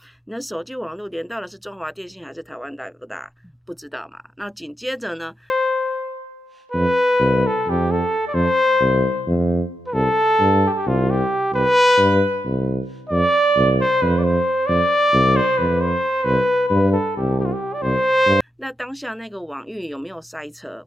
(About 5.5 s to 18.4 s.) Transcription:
Already playing: trumpet C5
6.72 tuba F2, trumpet B4
7.20 tuba C2
7.47 trumpet A4
7.67 tuba F2, trumpet G4
7.91 trumpet A4
8.28 trumpet D5
8.34 tuba F2, trumpet C5
8.81 tuba C2
9.27 tuba F2
9.87 trumpet B4
9.93 tuba C2, trumpet A4
10.40 tuba G2
10.66 trumpet G4 A4
10.77 trumpet G4
10.86 tuba C2, trumpet F4
11.10 trumpet G4
11.52 tuba C2, trumpet B4
11.98 tuba G2
12.45 tuba C2
13.09 tuba F2, trumpet D5
13.56 tuba C2
13.81 trumpet C5
14.02 tuba F2, trumpet B4
14.19 trumpet D5
14.24 trumpet C5
14.67 tuba F2, trumpet D5
15.14 tuba C2
15.36 trumpet C5
15.58 tuba F2, trumpet B4
15.81 trumpet C5
16.24 tuba C2, trumpet B4
16.69 tuba G2, trumpet B4
16.93 trumpet A4
17.17 tuba C2, trumpet G4
17.40 trumpet G4
17.45 trumpet F4
17.53 trumpet G4
17.74 trumpet D5
17.82 tuba C2, trumpet C5
18.27 tuba G2

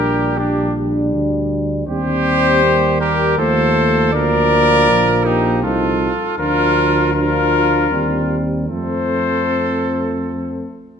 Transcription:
Already playing: bass trombone A#1, euphonium G3, french horn D4, trumpet G4, cornet A#4
0.37 euphonium G3, french horn D4, trumpet D4, cornet G4
1.13 bass trombone D2
1.88 bass trombone D#2, euphonium G3, french horn C4, trumpet G4, cornet C5
2.63 french horn A#3
3.00 trumpet G4, cornet A#4
3.37 bass trombone D#2, euphonium F3, french horn A3, trumpet A4, cornet C5
4.13 bass trombone D2, euphonium F3, french horn A#3, trumpet A#4, cornet D5
4.89 bass trombone A#1
5.25 trumpet D#4, cornet G4
5.62 bass trombone C2, euphonium F3, french horn D#4, trumpet F4, cornet A4
6.39 bass trombone D2, euphonium F3, french horn D4, trumpet F4, cornet A#4
7.14 euphonium F3, french horn D4, trumpet F4, cornet A#4
7.90 bass trombone D#2, euphonium G3, french horn C4
8.68 bass trombone F2, euphonium A3, french horn C4, trumpet A4, cornet C5

